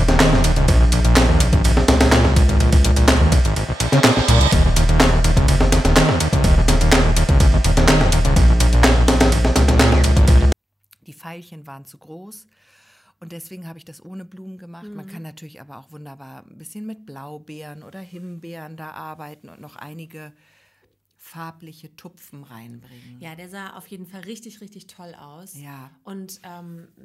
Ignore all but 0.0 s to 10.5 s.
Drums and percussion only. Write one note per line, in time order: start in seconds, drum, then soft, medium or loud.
0.08 snare soft
0.08 closed hi-hat soft
0.20 snare loud
0.20 clap loud
0.20 closed hi-hat soft
0.20 ride medium
0.33 snare soft
0.44 closed hi-hat medium
0.44 ride medium
0.56 closed hi-hat soft
0.68 kick loud
0.68 closed hi-hat soft
0.68 ride medium
0.92 closed hi-hat medium
0.92 ride medium
1.05 closed hi-hat soft
1.16 snare loud
1.16 clap loud
1.16 closed hi-hat soft
1.16 ride medium
1.40 closed hi-hat medium
1.40 ride medium
1.53 kick loud
1.53 closed hi-hat soft
1.64 closed hi-hat soft
1.64 ride medium
1.77 snare soft
1.88 snare loud
1.88 closed hi-hat medium
1.88 ride medium
2.01 snare loud
2.01 closed hi-hat soft
2.01 ride medium
2.12 snare loud
2.12 clap loud
2.12 closed hi-hat soft
2.12 ride medium
2.25 snare soft
2.36 kick loud
2.36 closed hi-hat medium
2.36 ride medium
2.49 closed hi-hat soft
2.60 closed hi-hat soft
2.60 ride medium
2.72 kick loud
2.72 ride medium
2.85 closed hi-hat medium
2.96 closed hi-hat soft
2.96 ride medium
3.08 snare loud
3.08 clap loud
3.08 closed hi-hat soft
3.08 ride medium
3.32 kick loud
3.32 closed hi-hat medium
3.32 ride medium
3.45 closed hi-hat soft
3.56 closed hi-hat soft
3.56 ride medium
3.80 closed hi-hat medium
3.80 ride medium
3.92 snare soft
3.92 closed hi-hat soft
4.04 snare loud
4.04 clap loud
4.04 closed hi-hat soft
4.04 ride medium
4.17 snare soft
4.28 closed hi-hat medium
4.28 ride medium
4.41 closed hi-hat soft
4.52 kick loud
4.52 closed hi-hat soft
4.52 ride medium
4.76 closed hi-hat medium
4.76 ride medium
4.89 closed hi-hat soft
5.00 snare loud
5.00 clap loud
5.00 closed hi-hat soft
5.00 ride medium
5.24 closed hi-hat medium
5.24 ride medium
5.37 kick loud
5.37 closed hi-hat soft
5.48 closed hi-hat soft
5.48 ride medium
5.61 snare soft
5.72 snare medium
5.72 closed hi-hat medium
5.72 ride medium
5.85 snare soft
5.85 closed hi-hat soft
5.96 snare loud
5.96 clap loud
5.96 closed hi-hat soft
5.96 ride medium
6.09 snare soft
6.20 closed hi-hat medium
6.20 ride medium
6.33 kick medium
6.33 closed hi-hat soft
6.44 kick loud
6.44 closed hi-hat soft
6.44 ride medium
6.68 snare soft
6.68 closed hi-hat medium
6.68 ride medium
6.81 closed hi-hat soft
6.81 ride soft
6.92 snare loud
6.92 clap loud
6.92 closed hi-hat soft
6.92 ride loud
7.17 closed hi-hat medium
7.17 ride medium
7.29 kick medium
7.29 closed hi-hat soft
7.40 kick loud
7.40 closed hi-hat soft
7.40 ride medium
7.64 closed hi-hat medium
7.64 ride medium
7.77 snare soft
7.77 closed hi-hat soft
7.88 snare loud
7.88 clap loud
7.88 closed hi-hat soft
7.88 ride medium
8.01 snare soft
8.12 closed hi-hat medium
8.12 ride medium
8.25 closed hi-hat soft
8.36 kick loud
8.36 closed hi-hat soft
8.36 ride medium
8.60 closed hi-hat medium
8.60 ride medium
8.73 closed hi-hat soft
8.84 snare loud
8.84 clap loud
8.84 closed hi-hat soft
8.84 ride medium
9.08 snare loud
9.08 closed hi-hat medium
9.08 ride medium
9.20 snare loud
9.20 closed hi-hat soft
9.20 ride medium
9.32 closed hi-hat soft
9.32 ride medium
9.45 snare soft
9.56 snare medium
9.56 closed hi-hat medium
9.56 ride medium
9.68 snare soft
9.68 closed hi-hat soft
9.79 snare loud
9.79 clap loud
9.79 closed hi-hat soft
9.79 ride medium
9.92 snare soft
10.04 closed hi-hat medium
10.04 ride medium
10.16 kick loud
10.16 closed hi-hat soft
10.28 kick loud
10.28 closed hi-hat soft
10.28 ride medium